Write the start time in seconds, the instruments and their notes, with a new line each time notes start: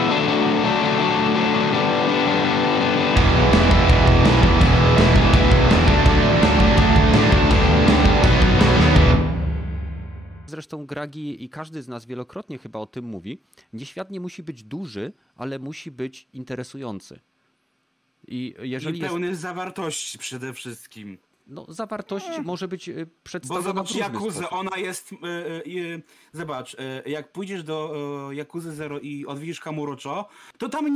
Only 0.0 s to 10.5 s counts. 0.10 distorted electric guitar D3 F#3 A3 D4
0.27 distorted electric guitar D3 F#3 A3 D4
0.64 distorted electric guitar D3 F#3 A3 D4
0.82 distorted electric guitar D3 F#3 A3 D4
0.99 distorted electric guitar D3 F#3 A3 D4
1.35 distorted electric guitar D3 F#3 A3 D4
1.54 distorted electric guitar D3 F#3 A3 D4
1.72 distorted electric guitar D3 G3 B3 D4
2.08 distorted electric guitar D3 G3 B3 D4
2.26 distorted electric guitar D3 G3 B3 D4
2.44 distorted electric guitar D3 G3 B3 D4
2.80 distorted electric guitar D3 G3 B3 D4
2.98 distorted electric guitar D3 G3 B3 D4
3.15 picked electric bass E1, distorted electric guitar E2 B2 E3 G#3 B3 E4, kick, crash
3.34 picked electric bass B1
3.52 picked electric bass E1, distorted electric guitar E2 B2 E3 G#3 B3 E4, snare, crash
3.70 distorted electric guitar E2 B2 E3 G#3 B3 E4, kick
3.88 picked electric bass E1, distorted electric guitar E2 B2 E3 G#3 B3 E4, kick, crash
4.07 picked electric bass E1, kick
4.24 picked electric bass B1, distorted electric guitar E2 B2 E3 G#3 B3 E4, snare, crash
4.41 picked electric bass E1, distorted electric guitar E2 B2 E3 G#3 B3 E4, kick
4.59 picked electric bass E1, distorted electric guitar E2 B2 E3 G#3 B3 E4, kick, crash
4.78 picked electric bass E1
4.96 picked electric bass E1, distorted electric guitar E2 B2 E3 G#3 B3 E4, snare, crash
5.14 distorted electric guitar E2 B2 E3 G#3 B3 E4, kick
5.32 picked electric bass D2, distorted electric guitar E2 B2 E3 G#3 B3 E4, kick, crash
5.51 picked electric bass B1, kick
5.68 picked electric bass E1, distorted electric guitar E2 B2 E3 G#3 B3 E4, snare, crash
5.86 picked electric bass D2, distorted electric guitar D3 F#3 A3 D4, kick
6.05 picked electric bass D2, distorted electric guitar D3 F#3 A3 D4, kick, crash
6.24 picked electric bass A1
6.41 picked electric bass D2, distorted electric guitar D3 F#3 A3 D4, snare, crash
6.59 distorted electric guitar D3 F#3 A3 D4, kick
6.77 picked electric bass D2, distorted electric guitar D3 F#3 A3 D4, kick, crash
6.96 picked electric bass D2, kick
7.13 picked electric bass A2, distorted electric guitar D3 F#3 A3 D4, snare, crash
7.32 picked electric bass D2, distorted electric guitar D3 F#3 A3 D4, kick
7.50 picked electric bass D2, distorted electric guitar G2 D3 G3 B3 D4, kick, crash
7.69 picked electric bass D2
7.86 picked electric bass D2, distorted electric guitar G2 D3 G3 B3 D4, snare, crash
8.04 distorted electric guitar G2 D3 G3 B3 D4, kick
8.23 picked electric bass B1, distorted electric guitar B2 F#3 B3 D#4, kick, crash
8.42 picked electric bass F#2, kick
8.58 picked electric bass B1, distorted electric guitar B2 F#3 B3 D#4, snare, crash
8.76 picked electric bass D#2, distorted electric guitar B2 F#3 B3 D#4, snare
8.95 picked electric bass E1, distorted electric guitar E2 B2 E3 G#3 B3 E4, kick, floor tom